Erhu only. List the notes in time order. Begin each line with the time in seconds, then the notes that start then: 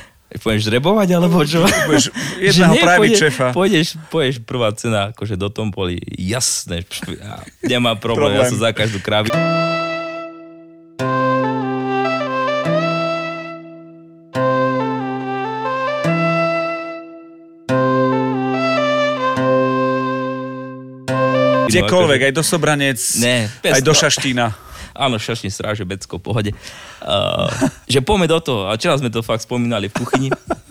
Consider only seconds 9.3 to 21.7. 9.34 E5
11.02 C5
11.44 A4
11.63 G4
11.83 G4
12.05 E5
12.20 D5
12.26 C5
12.48 D5
12.67 E5
14.36 C5
14.80 A4
15.01 G4
15.24 G4
15.45 A4
15.65 C5
15.87 D5
16.08 E5
17.71 C5
18.12 A4
18.35 G4
18.54 E5
18.77 D5
19.20 C5
19.40 C5
21.13 C5
21.35 D5
21.54 C5